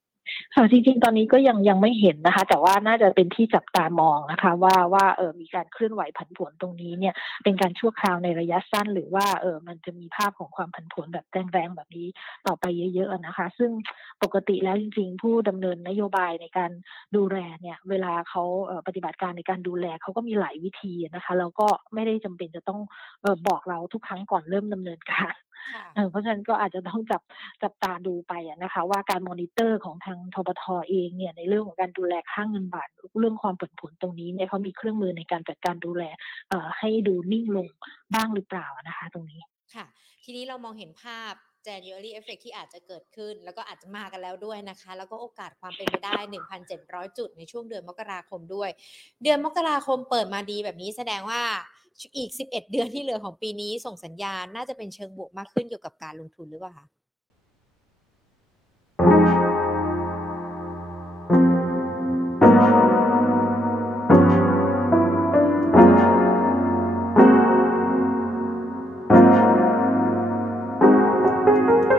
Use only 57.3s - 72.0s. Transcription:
58.99 F2
59.03 F3 G#3
59.11 D#4
61.30 F3 C4
62.41 G#2 F#3 A#3 B3
64.09 G2 F3 B3 C#4
64.92 E4
65.34 D4
65.73 F#2 F#3 G#3 A#3
65.78 C4 F4
67.16 G#3 A#3 C4 F#4
69.10 G#2 F#3 A#3
69.14 C4 F4
70.81 G#3 C4 D#4 F#4
71.25 F#4
71.47 G#4
71.68 A#4
71.90 C5

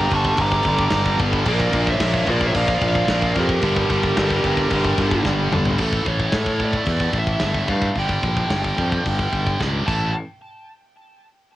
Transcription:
Already playing: G2 D3 G3 A#5
0.11 G1 G2 D3 G3 C#6, kick, crash
0.16 A5
0.25 kick
0.37 G1 G2 D3 G3 A#5, kick, crash
0.42 D6
0.52 kick
0.63 G1, kick, crash
0.67 G2 D3 G3
0.79 kick
0.90 G1 G2 D3 G3, kick, snare, crash
1.06 kick
1.19 G1 G2 D3 G3, kick, crash
1.33 kick
1.45 A#1 A#2 F3 A#3 A#4 D5, kick, crash
1.49 A#3
1.60 kick
1.73 A#1 A#2 F3 A#3, kick, crash
1.87 E5, kick
1.93 C#5
2.00 A#1 A#2 F3 A#3, kick, snare, crash
2.14 kick
2.26 A#1 A#2 F3 A#3, kick, crash
2.31 A#4 D5
2.41 kick
2.48 C#5 E5
2.55 A#1 A#2 F3 A#3 D5 F5, kick, crash
2.68 kick
2.81 A#1 A#2 F3 A#3, kick, crash
2.95 kick
3.08 A#1 A#2 F3 A#3, kick, snare, crash
3.22 kick
3.36 F2 A#2 F3 A#3 A#4, kick, crash
3.40 G4
3.49 kick
3.62 G1 G2 D3 G3, kick, crash
3.66 G3
3.77 kick
3.90 G1 G2 D3 G3, kick, crash
4.03 kick
4.17 G1 G2 D3 G3, kick, snare, crash
4.30 kick
4.44 G1 G2 D3 G3, kick, crash
4.57 kick
4.70 G1 G2 D3 G3, kick, crash
4.85 kick
4.98 G1 G2 D3 G3, kick, crash
5.11 kick
5.25 G1 G2 D3 G3, kick, snare
5.51 G1 G2 D3 G3 A4, mid tom
5.65 floor tom
5.78 A1 A2 E3 A3, kick, crash
5.82 A3
5.93 kick
6.06 A1 C#5, kick
6.20 kick
6.32 A2, kick, snare, open hi-hat
6.46 kick
6.59 A2 E3 A3, kick
6.64 D5
6.73 kick
6.86 E2, kick, open hi-hat
7.00 kick
7.13 A1, kick
7.19 E5
7.27 kick
7.40 G1 A2, kick, snare, open hi-hat
7.44 E3 A3
7.55 kick
7.68 G2 A2 E3 A3 F5, kick
7.82 kick
7.95 G1 G2 D3 G3, kick, open hi-hat
7.99 G3 G5
8.09 kick
8.23 A#1, kick
8.37 kick
8.50 G1, kick, snare, open hi-hat
8.64 kick
8.77 F2 D3 G3, kick
8.82 G2
8.92 kick
9.06 G1, kick, open hi-hat
9.19 kick
9.33 G1, kick
9.47 kick
9.60 C#2 G2 D3 G3, kick, snare
9.87 A1 A2 E3 A3 A5, kick, crash

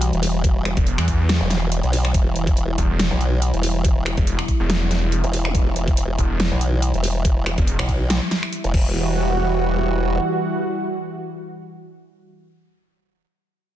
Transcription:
Already playing: B1 E3 G3 F#4
0.02 closed hi-hat
0.13 E1, closed hi-hat
0.23 open hi-hat
0.44 kick, closed hi-hat
0.65 finger snap, closed hi-hat
0.77 E1, kick, closed hi-hat
0.87 closed hi-hat
0.98 E2, finger snap
1.08 kick, closed hi-hat
1.29 snare, closed hi-hat
1.41 E1
1.50 snare, closed hi-hat
1.72 closed hi-hat
1.83 B1, closed hi-hat
1.93 open hi-hat
2.05 finger snap
2.14 E1 E4, kick, closed hi-hat
2.36 closed hi-hat
2.47 kick, closed hi-hat
2.57 closed hi-hat
2.78 E1, kick, closed hi-hat
2.99 snare, closed hi-hat
3.11 B1
3.21 closed hi-hat
3.42 closed hi-hat
3.54 E1, closed hi-hat
3.63 open hi-hat
3.85 kick, closed hi-hat
4.06 finger snap, closed hi-hat
4.17 E1, kick, closed hi-hat
4.27 closed hi-hat
4.39 finger snap
4.48 kick, closed hi-hat
4.60 E1
4.70 snare, closed hi-hat
4.91 snare, closed hi-hat
5.12 closed hi-hat
5.24 E1, closed hi-hat
5.33 open hi-hat
5.45 finger snap, zap
5.55 E1, kick, closed hi-hat
5.76 closed hi-hat
5.88 kick, closed hi-hat
5.97 closed hi-hat
6.18 E1, kick, closed hi-hat
6.40 snare, closed hi-hat
6.51 B1
6.61 closed hi-hat
6.82 closed hi-hat
6.94 E1, closed hi-hat
7.04 open hi-hat
7.25 kick, closed hi-hat
7.46 finger snap, closed hi-hat
7.58 E1, kick, closed hi-hat
7.67 closed hi-hat
7.79 B1, finger snap
7.89 kick, closed hi-hat
8.10 snare, closed hi-hat
8.31 snare, closed hi-hat
8.43 finger snap
8.53 closed hi-hat
8.64 E1, closed hi-hat
8.74 E1 E3 G3 F#4, kick, crash

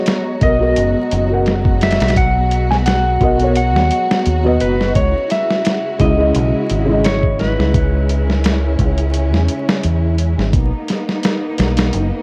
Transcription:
Already playing: B2 F#3 G#3 B3 F#4 A#4 C#5 D#5 A#5
0.06 snare, closed hi-hat
0.41 B1 B2 F#3 A#4 D#5, kick, closed hi-hat
0.60 B2 F#3 A#4 D#5
0.76 F#1, closed hi-hat
1.11 F#1, closed hi-hat
1.28 B2 F#3
1.32 A#4 F#5
1.46 snare, closed hi-hat
1.65 kick
1.81 E5, snare, closed hi-hat
1.91 snare, closed hi-hat
2.00 B1, snare, closed hi-hat
2.08 snare, closed hi-hat
2.16 F#5, kick, closed hi-hat
2.51 closed hi-hat
2.71 G#5, snare
2.86 F#5, snare, closed hi-hat
3.20 B1 B2 F#3 A#4 D#5, kick, closed hi-hat
3.38 B2 F#3, closed hi-hat
3.42 A#4 C#5
3.55 F#5, closed hi-hat
3.75 D#2, snare
3.91 closed hi-hat
4.11 snare
4.25 D#2, closed hi-hat
4.43 B2 F#3 B4 D#5
4.60 F#1 B4, closed hi-hat
4.81 snare
4.95 C#2 C#3 G#3 E4 C#5, kick, closed hi-hat
5.30 E5, snare, closed hi-hat
5.50 snare
5.65 snare, closed hi-hat
5.99 C#2 C#3 G#3 E4 D#5, kick, closed hi-hat
6.18 C#3 G#3 E4 D#5
6.35 B1, closed hi-hat
6.70 G#1, closed hi-hat
6.86 C#3 G#3
6.90 E4 D#5
7.04 C#5, snare, closed hi-hat
7.23 kick
7.39 B4, snare, closed hi-hat
7.59 C#2, snare
7.74 C#4, kick, closed hi-hat
8.09 closed hi-hat
8.28 A#4, snare
8.44 snare, closed hi-hat
8.79 C#2, kick, closed hi-hat
8.98 closed hi-hat
9.14 closed hi-hat
9.33 E2, snare
9.48 closed hi-hat
9.69 snare
9.83 E2, closed hi-hat
10.18 closed hi-hat
10.38 G#1, snare
10.53 B1 A#3 B3 D#4, kick, closed hi-hat
10.88 snare, closed hi-hat
11.09 snare
11.23 snare, closed hi-hat
11.58 B1, snare, closed hi-hat
11.77 snare, closed hi-hat
11.93 F#1, closed hi-hat

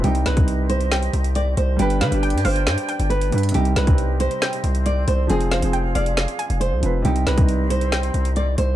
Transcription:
Already playing: C4
0.01 C2 C3 G3 G4 D#5, closed hi-hat
0.07 D#4
0.15 closed hi-hat
0.26 C2 B4, snare, closed hi-hat
0.34 C3 G3, kick, closed hi-hat
0.39 D#4
0.48 closed hi-hat
0.70 C5, closed hi-hat
0.81 closed hi-hat
0.92 G5, snare, closed hi-hat
1.03 closed hi-hat
1.13 C2, closed hi-hat
1.24 closed hi-hat
1.35 D5, closed hi-hat
1.57 C2 C5, closed hi-hat
1.76 G1 G3 D4 G4 D5 G5, closed hi-hat
1.82 B4
1.90 closed hi-hat
2.01 D3 B4 F5, snare, closed hi-hat
2.09 G1 G3 D4, closed hi-hat
2.15 G4
2.23 G5, closed hi-hat
2.30 G2, closed hi-hat
2.38 closed hi-hat
2.45 G1 C5 F5, open hi-hat
2.56 closed hi-hat
2.67 G2, snare, closed hi-hat
2.78 closed hi-hat
2.89 G5, closed hi-hat
3.00 G1, closed hi-hat
3.10 B4, closed hi-hat
3.21 closed hi-hat
3.30 G2 G3 D4, closed hi-hat
3.35 B4, closed hi-hat
3.43 closed hi-hat
3.49 C3, closed hi-hat
3.54 C2 G3 C4 D#4 G4 D#5, closed hi-hat
3.65 closed hi-hat
3.76 C2 B4, snare, closed hi-hat
3.85 C3 G3, kick, closed hi-hat
3.90 C4
3.98 closed hi-hat
4.20 C5, closed hi-hat
4.31 closed hi-hat
4.42 G5, snare, closed hi-hat
4.53 closed hi-hat
4.64 C2, closed hi-hat
4.75 closed hi-hat
4.86 D5, closed hi-hat
5.08 C2 C5, closed hi-hat
5.27 F1 F3 C4 G#4 F5, closed hi-hat
5.32 G#4
5.41 closed hi-hat
5.51 C5 F5, snare, closed hi-hat
5.60 F1 F3 C4, closed hi-hat
5.65 G#4
5.73 G5, closed hi-hat
5.95 F1 D5 F5, closed hi-hat
6.06 closed hi-hat
6.17 snare, closed hi-hat
6.28 closed hi-hat
6.39 G#5, closed hi-hat
6.50 F1, closed hi-hat
6.61 C5, closed hi-hat
6.72 C2
6.80 F1 F3 C4, closed hi-hat
6.85 B4
7.02 C2 C3 G3 C4 G4 D#5, closed hi-hat
7.07 D#4
7.16 closed hi-hat
7.26 C2 B4, snare, closed hi-hat
7.35 C3 G3, kick, closed hi-hat
7.40 D#4
7.49 closed hi-hat
7.70 C5, closed hi-hat
7.81 closed hi-hat
7.92 G5, snare, closed hi-hat
8.03 closed hi-hat
8.14 C2, closed hi-hat
8.25 closed hi-hat
8.36 D5, closed hi-hat
8.58 C2 C5, closed hi-hat

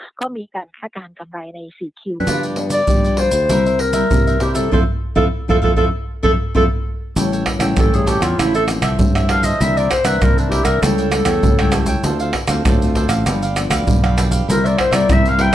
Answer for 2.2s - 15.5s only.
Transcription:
Already playing: F3 B3 D4 B4
2.27 G2 F4 G4 B4 D5, pandeiro, maracas, surdo
2.43 G4 B4 D5, pandeiro, maracas
2.56 F3 B3 D4, muted cavaquinho stroke, pandeiro
2.70 G4 B4 D5, pandeiro, maracas
2.88 D3 F3 G3 B3 D4, pandeiro, maracas, surdo
3.04 G4 B4 D5, pandeiro, maracas
3.17 F4 G4 B4 C5 D5, pandeiro
3.31 D2, pandeiro, maracas
3.49 C2 C3 G3 A#3 E4 A#4 C5 E5, pandeiro, maracas, surdo
3.66 A#4 C5 E5, pandeiro, maracas
3.79 A#4, muted cavaquinho stroke, pandeiro
3.93 G3 A#3 E4 A#4 C5 E5, pandeiro, maracas
4.11 G2 C3 G3 A#3 E4, pandeiro, maracas, surdo
4.27 A#4 C5 E5, pandeiro, maracas
4.40 C3 G3 A#3 E4 G4 A#4 C5 E5, pandeiro
4.54 C4 E4 A4 A#4 C5 E5, pandeiro, maracas
4.71 F2 C4 E4 F4 A4 C5 E5 F5, surdo
5.15 F2 C4 E4 F4 A4 C5 E5 F5, surdo
5.48 F2 C4 E4 F4 A4 C5 E5 F5, surdo
5.62 F2 C4 E4 F4 A4 C5 E5 F5, surdo
5.76 F2 C4 E4 F4 A4 C5 E5 F5, surdo
6.23 F2 C4 E4 F4 A4 C5 E5 F5, surdo
6.54 F2 C4 E4 F4 A4 C5 E5 F5, surdo
7.16 A1 A2 G3 C#4 E4 G4 A4 C#5 G5, pandeiro, maracas, surdo
7.32 A4 C#5 G5, pandeiro, maracas
7.46 muted cavaquinho stroke, pandeiro, tamborim, surdo
7.59 A1 G3 C#4 E4 A4 C#5 G5, pandeiro, tamborim, maracas
7.77 A1 E3 G4 A4 C#5 G5, pandeiro, tamborim, maracas, surdo
7.93 G3 C#4 E4 G#4, pandeiro, maracas
8.06 G4 A4 C#5 G5, pandeiro, maracas, surdo
8.20 E2 F4 A4 C#5 G5, pandeiro, tamborim, maracas, surdo
8.38 A1 A2 F3 C4 E4 F4 A4 C5 E5, pandeiro, tamborim, maracas, surdo
8.55 A4 C5 E5, pandeiro, maracas
8.68 F3 C4 E4, muted cavaquinho stroke, pandeiro, tamborim, maracas
8.82 C2 A4 C5 E5, pandeiro, tamborim, maracas, surdo
8.99 G2 A2, pandeiro, maracas, surdo
9.15 F3 C4 E4 A4 C5 E5, pandeiro, tamborim, maracas
9.29 F4 A4 C5 E5 F5, pandeiro, tamborim
9.43 A4 C5 D#5 E5, pandeiro, maracas, surdo
9.61 C2 C3 E3 A#3 D4 E4 A#4 C5 E5, pandeiro, maracas, surdo
9.77 A#4 C5 D5 E5, pandeiro, maracas
9.91 C5, muted cavaquinho stroke, pandeiro, tamborim, maracas, surdo
10.04 C2 E3 A#3 D4 A#4 B4 C5 E5, pandeiro, tamborim, maracas
10.22 C2 G2 E4 A#4 C5 E5, pandeiro, tamborim, maracas, surdo
10.38 E3 A#3 D4, pandeiro, maracas
10.50 E4 G4 A#4 C5 E5, pandeiro, surdo
10.64 C2 A#4 C5 E5, pandeiro, tamborim, maracas, surdo
10.82 C#2 C#3 G3 A3 E4 G4 A4 C#5 G5, pandeiro, tamborim, maracas, surdo
10.98 A4 C#5 G5, pandeiro, maracas
11.12 G3 A3 E4, muted cavaquinho stroke, pandeiro, tamborim, maracas
11.25 E2 A4 C#5 G5, pandeiro, tamborim, maracas, surdo
11.43 C#2 C#3, pandeiro, maracas, surdo
11.59 G3 A3 A4 C#5 G5, pandeiro, tamborim, maracas
11.63 E4
11.72 G4 A4 C#5 G5, pandeiro, tamborim, maracas
11.86 A4 C#5 G5, pandeiro, maracas, surdo
12.04 D2 D3 A3 C4 D4 F4 A4 C5 F5, pandeiro, maracas, surdo
12.20 A4 C5 F5, pandeiro, maracas
12.33 muted cavaquinho stroke, pandeiro, tamborim, surdo
12.48 D2 A3 C4 F4 A4 C5 F5, pandeiro, tamborim, maracas
12.65 D2 A2 D4 A4 C5 F5, pandeiro, tamborim, maracas, surdo
12.82 A3 C4 F4, pandeiro, maracas
12.95 D4 A4 C5 F5, pandeiro, surdo
13.09 A1 A4 C5 F5, pandeiro, tamborim, maracas, surdo
13.26 G1 G2 F3 B3 D4 G4 B4 F5, pandeiro, tamborim, maracas, surdo
13.42 G4 B4 F5, pandeiro, maracas
13.56 F3 B3 D4, muted cavaquinho stroke, pandeiro, tamborim, maracas
13.70 D2 G4 B4 F5, pandeiro, tamborim, maracas, surdo
13.87 B1 D3, pandeiro, maracas, surdo
14.04 F3 B3 D4 G4 B4 F5, pandeiro, tamborim, maracas
14.17 D4 G4 B4 F5, pandeiro, tamborim, maracas
14.31 G4 B4 F5, pandeiro, maracas, surdo
14.48 C2 C3 G3 A#3 E4 A#4 C5 E5, pandeiro, maracas, surdo
14.64 A#4 C5 D5 E5, pandeiro, maracas
14.78 C5, muted cavaquinho stroke, pandeiro, tamborim, surdo
14.91 C2 G3 A#3 E4 A#4 C5 D5 E5, pandeiro, tamborim, maracas
15.09 C2 G2 E4 A#4 C5 E5, pandeiro, tamborim, maracas, surdo
15.26 G3 A#3 E4 F5, pandeiro, maracas
15.39 E4 A#4 C5 E5 G5, pandeiro

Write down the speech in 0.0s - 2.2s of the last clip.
ก็มีการคาดการกำไรใน 4Q